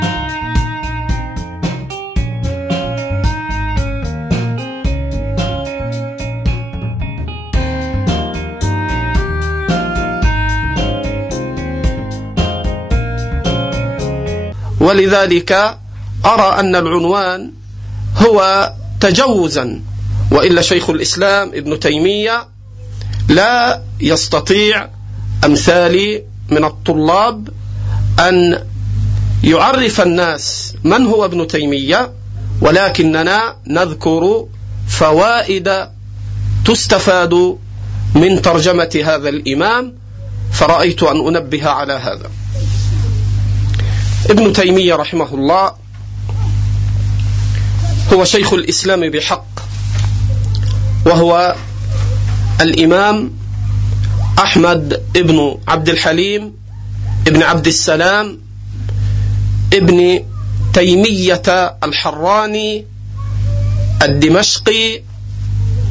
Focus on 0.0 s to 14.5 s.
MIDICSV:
0, 0, Header, 1, 6, 480
1, 0, Start_track
1, 0, Tempo, 538117
1, 1929, Time_signature, 5, 2, 24, 8
1, 12955, End_track
2, 0, Start_track
2, 0, Title_t, "Clean electric guitar"
2, 0, Program_c, 0, 27
2, 19, Note_on_c, 0, 65, 64
2, 215, Note_off_c, 0, 65, 0
2, 255, Note_on_c, 0, 63, 77
2, 652, Note_off_c, 0, 63, 0
2, 742, Note_on_c, 0, 63, 57
2, 936, Note_off_c, 0, 63, 0
2, 981, Note_on_c, 0, 60, 73
2, 1374, Note_off_c, 0, 60, 0
2, 1459, Note_on_c, 0, 63, 65
2, 1654, Note_off_c, 0, 63, 0
2, 1697, Note_on_c, 0, 67, 64
2, 1892, Note_off_c, 0, 67, 0
2, 1930, Note_on_c, 0, 61, 75
2, 2327, Note_off_c, 0, 61, 0
2, 2407, Note_on_c, 0, 65, 70
2, 2606, Note_off_c, 0, 65, 0
2, 2656, Note_on_c, 0, 63, 72
2, 3050, Note_off_c, 0, 63, 0
2, 3120, Note_on_c, 0, 63, 55
2, 3321, Note_off_c, 0, 63, 0
2, 3354, Note_on_c, 0, 61, 84
2, 3757, Note_off_c, 0, 61, 0
2, 3847, Note_on_c, 0, 63, 64
2, 4045, Note_off_c, 0, 63, 0
2, 4083, Note_on_c, 0, 68, 64
2, 4282, Note_off_c, 0, 68, 0
2, 4329, Note_on_c, 0, 63, 67
2, 4725, Note_off_c, 0, 63, 0
2, 4808, Note_on_c, 0, 65, 72
2, 5005, Note_off_c, 0, 65, 0
2, 5051, Note_on_c, 0, 63, 71
2, 5446, Note_off_c, 0, 63, 0
2, 5530, Note_on_c, 0, 63, 62
2, 5726, Note_off_c, 0, 63, 0
2, 5774, Note_on_c, 0, 61, 81
2, 6168, Note_off_c, 0, 61, 0
2, 6257, Note_on_c, 0, 63, 62
2, 6450, Note_off_c, 0, 63, 0
2, 6492, Note_on_c, 0, 68, 59
2, 6687, Note_off_c, 0, 68, 0
2, 6732, Note_on_c, 0, 63, 76
2, 7126, Note_off_c, 0, 63, 0
2, 7211, Note_on_c, 0, 65, 63
2, 7407, Note_off_c, 0, 65, 0
2, 7448, Note_on_c, 0, 63, 73
2, 7844, Note_off_c, 0, 63, 0
2, 7926, Note_on_c, 0, 61, 54
2, 8124, Note_off_c, 0, 61, 0
2, 8164, Note_on_c, 0, 63, 88
2, 8563, Note_off_c, 0, 63, 0
2, 8646, Note_on_c, 0, 65, 71
2, 8844, Note_off_c, 0, 65, 0
2, 8882, Note_on_c, 0, 63, 66
2, 9082, Note_off_c, 0, 63, 0
2, 9126, Note_on_c, 0, 63, 80
2, 9524, Note_off_c, 0, 63, 0
2, 9609, Note_on_c, 0, 65, 74
2, 9806, Note_off_c, 0, 65, 0
2, 9852, Note_on_c, 0, 63, 77
2, 10248, Note_off_c, 0, 63, 0
2, 10325, Note_on_c, 0, 61, 61
2, 10525, Note_off_c, 0, 61, 0
2, 10559, Note_on_c, 0, 63, 76
2, 10961, Note_off_c, 0, 63, 0
2, 11039, Note_on_c, 0, 65, 72
2, 11242, Note_off_c, 0, 65, 0
2, 11285, Note_on_c, 0, 63, 62
2, 11486, Note_off_c, 0, 63, 0
2, 11519, Note_on_c, 0, 63, 76
2, 11922, Note_off_c, 0, 63, 0
2, 12002, Note_on_c, 0, 65, 70
2, 12204, Note_off_c, 0, 65, 0
2, 12243, Note_on_c, 0, 63, 72
2, 12645, Note_off_c, 0, 63, 0
2, 12721, Note_on_c, 0, 61, 65
2, 12925, Note_off_c, 0, 61, 0
2, 12955, End_track
3, 0, Start_track
3, 0, Title_t, "Tenor saxophone"
3, 0, Program_c, 1, 66
3, 0, Note_on_c, 1, 63, 79
3, 1692, Note_off_c, 1, 63, 0
3, 2177, Note_on_c, 1, 61, 90
3, 2890, Note_on_c, 1, 63, 87
3, 2903, Note_off_c, 1, 61, 0
3, 3369, Note_on_c, 1, 61, 82
3, 3382, Note_off_c, 1, 63, 0
3, 3594, Note_on_c, 1, 58, 69
3, 3607, Note_off_c, 1, 61, 0
3, 4094, Note_on_c, 1, 60, 73
3, 4108, Note_off_c, 1, 58, 0
3, 4322, Note_off_c, 1, 60, 0
3, 4327, Note_on_c, 1, 61, 86
3, 6208, Note_off_c, 1, 61, 0
3, 6734, Note_on_c, 1, 60, 84
3, 7213, Note_on_c, 1, 58, 71
3, 7227, Note_off_c, 1, 60, 0
3, 7691, Note_on_c, 1, 63, 88
3, 7704, Note_off_c, 1, 58, 0
3, 8177, Note_on_c, 1, 67, 94
3, 8190, Note_off_c, 1, 63, 0
3, 8651, Note_on_c, 1, 65, 89
3, 8664, Note_off_c, 1, 67, 0
3, 9128, Note_off_c, 1, 65, 0
3, 9135, Note_on_c, 1, 63, 94
3, 9616, Note_on_c, 1, 61, 85
3, 9630, Note_off_c, 1, 63, 0
3, 10084, Note_on_c, 1, 60, 71
3, 10098, Note_off_c, 1, 61, 0
3, 11046, Note_off_c, 1, 60, 0
3, 11508, Note_on_c, 1, 58, 90
3, 11996, Note_on_c, 1, 61, 98
3, 12009, Note_off_c, 1, 58, 0
3, 12473, Note_on_c, 1, 56, 90
3, 12486, Note_off_c, 1, 61, 0
3, 12955, Note_off_c, 1, 56, 0
3, 12955, End_track
4, 0, Start_track
4, 0, Title_t, "Grand piano"
4, 0, Program_c, 2, 0
4, 7196, Note_on_c, 2, 55, 59
4, 7199, Note_on_c, 2, 58, 56
4, 7201, Note_on_c, 2, 53, 62
4, 7204, Note_on_c, 2, 63, 69
4, 7574, Note_off_c, 2, 55, 0
4, 7575, Note_off_c, 2, 58, 0
4, 7576, Note_off_c, 2, 53, 0
4, 7578, Note_off_c, 2, 63, 0
4, 7682, Note_on_c, 2, 53, 61
4, 7682, Note_on_c, 2, 55, 52
4, 7684, Note_on_c, 2, 63, 71
4, 7688, Note_on_c, 2, 58, 52
4, 8432, Note_off_c, 2, 53, 0
4, 8432, Note_off_c, 2, 55, 0
4, 8433, Note_off_c, 2, 63, 0
4, 8435, Note_off_c, 2, 58, 0
4, 8639, Note_on_c, 2, 55, 57
4, 8641, Note_on_c, 2, 53, 74
4, 8644, Note_on_c, 2, 63, 80
4, 8650, Note_on_c, 2, 58, 64
4, 8829, Note_off_c, 2, 55, 0
4, 8830, Note_off_c, 2, 53, 0
4, 8831, Note_off_c, 2, 63, 0
4, 8834, Note_off_c, 2, 58, 0
4, 8890, Note_on_c, 2, 55, 54
4, 8890, Note_on_c, 2, 63, 72
4, 8892, Note_on_c, 2, 53, 65
4, 8894, Note_on_c, 2, 58, 56
4, 9127, Note_off_c, 2, 55, 0
4, 9127, Note_off_c, 2, 63, 0
4, 9128, Note_off_c, 2, 53, 0
4, 9129, Note_off_c, 2, 58, 0
4, 9612, Note_on_c, 2, 56, 64
4, 9613, Note_on_c, 2, 51, 60
4, 9614, Note_on_c, 2, 63, 69
4, 9614, Note_on_c, 2, 72, 64
4, 9984, Note_off_c, 2, 51, 0
4, 9984, Note_off_c, 2, 56, 0
4, 9984, Note_off_c, 2, 63, 0
4, 9984, Note_off_c, 2, 72, 0
4, 10083, Note_on_c, 2, 56, 55
4, 10087, Note_on_c, 2, 51, 55
4, 10087, Note_on_c, 2, 60, 58
4, 10090, Note_on_c, 2, 65, 68
4, 10835, Note_off_c, 2, 56, 0
4, 10837, Note_off_c, 2, 51, 0
4, 10837, Note_off_c, 2, 60, 0
4, 10838, Note_off_c, 2, 65, 0
4, 11042, Note_on_c, 2, 56, 77
4, 11044, Note_on_c, 2, 51, 83
4, 11044, Note_on_c, 2, 60, 73
4, 11044, Note_on_c, 2, 63, 95
4, 11232, Note_off_c, 2, 56, 0
4, 11233, Note_off_c, 2, 51, 0
4, 11233, Note_off_c, 2, 60, 0
4, 11233, Note_off_c, 2, 63, 0
4, 11276, Note_on_c, 2, 51, 72
4, 11281, Note_on_c, 2, 56, 66
4, 11283, Note_on_c, 2, 60, 65
4, 11286, Note_on_c, 2, 63, 78
4, 11522, Note_off_c, 2, 51, 0
4, 11524, Note_off_c, 2, 56, 0
4, 11526, Note_off_c, 2, 60, 0
4, 11527, Note_off_c, 2, 63, 0
4, 12000, Note_on_c, 2, 56, 61
4, 12004, Note_on_c, 2, 72, 76
4, 12005, Note_on_c, 2, 49, 69
4, 12005, Note_on_c, 2, 53, 65
4, 12380, Note_off_c, 2, 56, 0
4, 12382, Note_off_c, 2, 53, 0
4, 12382, Note_off_c, 2, 72, 0
4, 12383, Note_off_c, 2, 49, 0
4, 12488, Note_on_c, 2, 53, 58
4, 12490, Note_on_c, 2, 49, 58
4, 12491, Note_on_c, 2, 56, 63
4, 12492, Note_on_c, 2, 60, 65
4, 12955, Note_off_c, 2, 49, 0
4, 12955, Note_off_c, 2, 53, 0
4, 12955, Note_off_c, 2, 56, 0
4, 12955, Note_off_c, 2, 60, 0
4, 12955, End_track
5, 0, Start_track
5, 0, Title_t, "Upright bass"
5, 0, Program_c, 3, 32
5, 133, Note_on_c, 3, 36, 71
5, 230, Note_off_c, 3, 36, 0
5, 368, Note_on_c, 3, 46, 70
5, 565, Note_off_c, 3, 46, 0
5, 736, Note_on_c, 3, 34, 67
5, 1125, Note_off_c, 3, 34, 0
5, 1215, Note_on_c, 3, 41, 98
5, 1409, Note_off_c, 3, 41, 0
5, 1449, Note_on_c, 3, 36, 81
5, 1645, Note_off_c, 3, 36, 0
5, 1929, Note_on_c, 3, 34, 87
5, 2162, Note_on_c, 3, 41, 79
5, 2175, Note_off_c, 3, 34, 0
5, 2458, Note_off_c, 3, 41, 0
5, 2521, Note_on_c, 3, 34, 75
5, 2621, Note_off_c, 3, 34, 0
5, 2762, Note_on_c, 3, 43, 70
5, 2960, Note_off_c, 3, 43, 0
5, 3112, Note_on_c, 3, 32, 77
5, 3509, Note_off_c, 3, 32, 0
5, 3589, Note_on_c, 3, 39, 91
5, 3792, Note_off_c, 3, 39, 0
5, 3837, Note_on_c, 3, 46, 86
5, 4036, Note_off_c, 3, 46, 0
5, 4322, Note_on_c, 3, 37, 79
5, 4572, Note_on_c, 3, 32, 80
5, 4586, Note_off_c, 3, 37, 0
5, 4863, Note_off_c, 3, 32, 0
5, 4928, Note_on_c, 3, 37, 65
5, 5024, Note_off_c, 3, 37, 0
5, 5165, Note_on_c, 3, 46, 65
5, 5360, Note_off_c, 3, 46, 0
5, 5525, Note_on_c, 3, 34, 66
5, 5916, Note_off_c, 3, 34, 0
5, 6003, Note_on_c, 3, 41, 92
5, 6199, Note_off_c, 3, 41, 0
5, 6245, Note_on_c, 3, 49, 71
5, 6440, Note_off_c, 3, 49, 0
5, 6719, Note_on_c, 3, 39, 84
5, 7014, Note_off_c, 3, 39, 0
5, 7075, Note_on_c, 3, 43, 89
5, 7176, Note_off_c, 3, 43, 0
5, 7203, Note_on_c, 3, 39, 77
5, 7301, Note_off_c, 3, 39, 0
5, 7440, Note_on_c, 3, 39, 76
5, 7539, Note_off_c, 3, 39, 0
5, 7684, Note_on_c, 3, 43, 81
5, 7880, Note_off_c, 3, 43, 0
5, 7930, Note_on_c, 3, 34, 79
5, 8123, Note_off_c, 3, 34, 0
5, 8281, Note_on_c, 3, 39, 73
5, 8637, Note_off_c, 3, 39, 0
5, 8637, Note_on_c, 3, 34, 87
5, 9032, Note_off_c, 3, 34, 0
5, 9120, Note_on_c, 3, 32, 79
5, 9416, Note_off_c, 3, 32, 0
5, 9482, Note_on_c, 3, 36, 83
5, 9581, Note_off_c, 3, 36, 0
5, 9602, Note_on_c, 3, 32, 75
5, 9701, Note_off_c, 3, 32, 0
5, 9849, Note_on_c, 3, 32, 89
5, 9946, Note_off_c, 3, 32, 0
5, 10073, Note_on_c, 3, 36, 82
5, 10274, Note_off_c, 3, 36, 0
5, 10314, Note_on_c, 3, 39, 82
5, 10515, Note_off_c, 3, 39, 0
5, 10680, Note_on_c, 3, 32, 80
5, 11041, Note_on_c, 3, 41, 82
5, 11054, Note_off_c, 3, 32, 0
5, 11436, Note_off_c, 3, 41, 0
5, 11519, Note_on_c, 3, 34, 89
5, 11818, Note_off_c, 3, 34, 0
5, 11877, Note_on_c, 3, 37, 94
5, 11980, Note_off_c, 3, 37, 0
5, 11996, Note_on_c, 3, 34, 80
5, 12099, Note_off_c, 3, 34, 0
5, 12240, Note_on_c, 3, 34, 94
5, 12342, Note_off_c, 3, 34, 0
5, 12471, Note_on_c, 3, 37, 92
5, 12675, Note_off_c, 3, 37, 0
5, 12729, Note_on_c, 3, 41, 78
5, 12926, Note_off_c, 3, 41, 0
5, 12955, End_track
6, 0, Start_track
6, 0, Title_t, "Drums"
6, 18, Note_on_c, 9, 38, 81
6, 18, Note_on_c, 9, 42, 61
6, 107, Note_off_c, 9, 38, 0
6, 107, Note_off_c, 9, 42, 0
6, 257, Note_on_c, 9, 42, 55
6, 346, Note_off_c, 9, 42, 0
6, 492, Note_on_c, 9, 42, 83
6, 494, Note_on_c, 9, 36, 111
6, 581, Note_off_c, 9, 42, 0
6, 583, Note_off_c, 9, 36, 0
6, 740, Note_on_c, 9, 42, 51
6, 830, Note_off_c, 9, 42, 0
6, 971, Note_on_c, 9, 42, 68
6, 973, Note_on_c, 9, 36, 92
6, 1060, Note_off_c, 9, 42, 0
6, 1062, Note_off_c, 9, 36, 0
6, 1217, Note_on_c, 9, 42, 52
6, 1306, Note_off_c, 9, 42, 0
6, 1454, Note_on_c, 9, 38, 84
6, 1454, Note_on_c, 9, 42, 61
6, 1543, Note_off_c, 9, 38, 0
6, 1543, Note_off_c, 9, 42, 0
6, 1696, Note_on_c, 9, 42, 50
6, 1785, Note_off_c, 9, 42, 0
6, 1926, Note_on_c, 9, 42, 56
6, 1929, Note_on_c, 9, 36, 79
6, 2015, Note_off_c, 9, 42, 0
6, 2018, Note_off_c, 9, 36, 0
6, 2171, Note_on_c, 9, 38, 29
6, 2171, Note_on_c, 9, 42, 46
6, 2260, Note_off_c, 9, 38, 0
6, 2260, Note_off_c, 9, 42, 0
6, 2410, Note_on_c, 9, 38, 84
6, 2410, Note_on_c, 9, 42, 56
6, 2499, Note_off_c, 9, 38, 0
6, 2499, Note_off_c, 9, 42, 0
6, 2651, Note_on_c, 9, 42, 48
6, 2740, Note_off_c, 9, 42, 0
6, 2887, Note_on_c, 9, 36, 99
6, 2888, Note_on_c, 9, 38, 36
6, 2888, Note_on_c, 9, 42, 72
6, 2977, Note_off_c, 9, 36, 0
6, 2978, Note_off_c, 9, 38, 0
6, 2978, Note_off_c, 9, 42, 0
6, 3126, Note_on_c, 9, 42, 49
6, 3215, Note_off_c, 9, 42, 0
6, 3364, Note_on_c, 9, 36, 84
6, 3364, Note_on_c, 9, 42, 73
6, 3453, Note_off_c, 9, 36, 0
6, 3453, Note_off_c, 9, 42, 0
6, 3608, Note_on_c, 9, 42, 51
6, 3697, Note_off_c, 9, 42, 0
6, 3842, Note_on_c, 9, 38, 93
6, 3842, Note_on_c, 9, 42, 62
6, 3931, Note_off_c, 9, 38, 0
6, 3931, Note_off_c, 9, 42, 0
6, 4088, Note_on_c, 9, 42, 52
6, 4177, Note_off_c, 9, 42, 0
6, 4322, Note_on_c, 9, 36, 85
6, 4324, Note_on_c, 9, 42, 64
6, 4411, Note_off_c, 9, 36, 0
6, 4413, Note_off_c, 9, 42, 0
6, 4561, Note_on_c, 9, 42, 48
6, 4650, Note_off_c, 9, 42, 0
6, 4793, Note_on_c, 9, 38, 85
6, 4793, Note_on_c, 9, 42, 68
6, 4883, Note_off_c, 9, 38, 0
6, 4883, Note_off_c, 9, 42, 0
6, 5039, Note_on_c, 9, 42, 51
6, 5128, Note_off_c, 9, 42, 0
6, 5281, Note_on_c, 9, 42, 76
6, 5370, Note_off_c, 9, 42, 0
6, 5515, Note_on_c, 9, 42, 51
6, 5604, Note_off_c, 9, 42, 0
6, 5753, Note_on_c, 9, 38, 48
6, 5760, Note_on_c, 9, 36, 91
6, 5842, Note_off_c, 9, 38, 0
6, 5849, Note_off_c, 9, 36, 0
6, 6079, Note_on_c, 9, 47, 61
6, 6168, Note_off_c, 9, 47, 0
6, 6240, Note_on_c, 9, 45, 53
6, 6329, Note_off_c, 9, 45, 0
6, 6402, Note_on_c, 9, 43, 69
6, 6491, Note_off_c, 9, 43, 0
6, 6717, Note_on_c, 9, 49, 79
6, 6722, Note_on_c, 9, 36, 90
6, 6807, Note_off_c, 9, 49, 0
6, 6811, Note_off_c, 9, 36, 0
6, 6968, Note_on_c, 9, 42, 46
6, 7057, Note_off_c, 9, 42, 0
6, 7197, Note_on_c, 9, 38, 96
6, 7197, Note_on_c, 9, 42, 60
6, 7286, Note_off_c, 9, 38, 0
6, 7286, Note_off_c, 9, 42, 0
6, 7436, Note_on_c, 9, 42, 55
6, 7525, Note_off_c, 9, 42, 0
6, 7679, Note_on_c, 9, 42, 87
6, 7768, Note_off_c, 9, 42, 0
6, 7925, Note_on_c, 9, 38, 27
6, 7925, Note_on_c, 9, 42, 56
6, 8014, Note_off_c, 9, 38, 0
6, 8014, Note_off_c, 9, 42, 0
6, 8156, Note_on_c, 9, 38, 26
6, 8156, Note_on_c, 9, 42, 68
6, 8162, Note_on_c, 9, 36, 99
6, 8245, Note_off_c, 9, 38, 0
6, 8245, Note_off_c, 9, 42, 0
6, 8251, Note_off_c, 9, 36, 0
6, 8398, Note_on_c, 9, 42, 54
6, 8487, Note_off_c, 9, 42, 0
6, 8638, Note_on_c, 9, 38, 92
6, 8638, Note_on_c, 9, 42, 68
6, 8727, Note_off_c, 9, 38, 0
6, 8727, Note_off_c, 9, 42, 0
6, 8877, Note_on_c, 9, 42, 59
6, 8882, Note_on_c, 9, 36, 55
6, 8967, Note_off_c, 9, 42, 0
6, 8971, Note_off_c, 9, 36, 0
6, 9115, Note_on_c, 9, 42, 71
6, 9121, Note_on_c, 9, 36, 96
6, 9205, Note_off_c, 9, 42, 0
6, 9210, Note_off_c, 9, 36, 0
6, 9356, Note_on_c, 9, 42, 51
6, 9446, Note_off_c, 9, 42, 0
6, 9599, Note_on_c, 9, 38, 79
6, 9599, Note_on_c, 9, 42, 60
6, 9688, Note_off_c, 9, 38, 0
6, 9688, Note_off_c, 9, 42, 0
6, 9840, Note_on_c, 9, 42, 51
6, 9929, Note_off_c, 9, 42, 0
6, 10087, Note_on_c, 9, 42, 84
6, 10176, Note_off_c, 9, 42, 0
6, 10317, Note_on_c, 9, 42, 49
6, 10406, Note_off_c, 9, 42, 0
6, 10557, Note_on_c, 9, 42, 64
6, 10560, Note_on_c, 9, 36, 92
6, 10646, Note_off_c, 9, 42, 0
6, 10649, Note_off_c, 9, 36, 0
6, 10800, Note_on_c, 9, 42, 51
6, 10890, Note_off_c, 9, 42, 0
6, 11035, Note_on_c, 9, 38, 94
6, 11035, Note_on_c, 9, 42, 67
6, 11125, Note_off_c, 9, 38, 0
6, 11125, Note_off_c, 9, 42, 0
6, 11275, Note_on_c, 9, 42, 52
6, 11279, Note_on_c, 9, 36, 66
6, 11364, Note_off_c, 9, 42, 0
6, 11368, Note_off_c, 9, 36, 0
6, 11510, Note_on_c, 9, 42, 69
6, 11518, Note_on_c, 9, 36, 83
6, 11599, Note_off_c, 9, 42, 0
6, 11607, Note_off_c, 9, 36, 0
6, 11753, Note_on_c, 9, 42, 54
6, 11842, Note_off_c, 9, 42, 0
6, 11992, Note_on_c, 9, 38, 90
6, 11992, Note_on_c, 9, 42, 67
6, 12081, Note_off_c, 9, 38, 0
6, 12081, Note_off_c, 9, 42, 0
6, 12239, Note_on_c, 9, 42, 54
6, 12328, Note_off_c, 9, 42, 0
6, 12479, Note_on_c, 9, 42, 94
6, 12568, Note_off_c, 9, 42, 0
6, 12727, Note_on_c, 9, 42, 54
6, 12817, Note_off_c, 9, 42, 0
6, 12955, End_track
0, 0, End_of_file